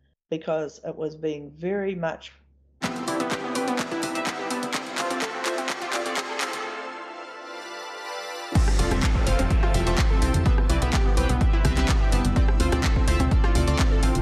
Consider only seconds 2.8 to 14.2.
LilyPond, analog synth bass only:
\new Staff \with { instrumentName = "Analog synth bass" } { \clef bass \time 4/4 \key d \dorian \tempo 4 = 126 r8 c,16 c,16 r8 c,16 c,16 r8 c,16 c,16 r8 c,16 c,16 | r8 d,16 d,16 r8 d,16 d,16 r8 d,16 d,16 r8 d,16 d,16 | r1 | r8 f,,16 f,,16 r8 f,,16 f,,16 r8 f,,16 f,,16 r8 c,16 f,16 |
r8 c,16 c,16 r8 c,16 c,16 r8 c,16 c,16 r8 g,,16 g,,16 | r8 d,16 d,16 r8 d,16 d,16 r8 d,16 d,16 r8 a,,16 d,,16 | }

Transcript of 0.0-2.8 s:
because it was being very much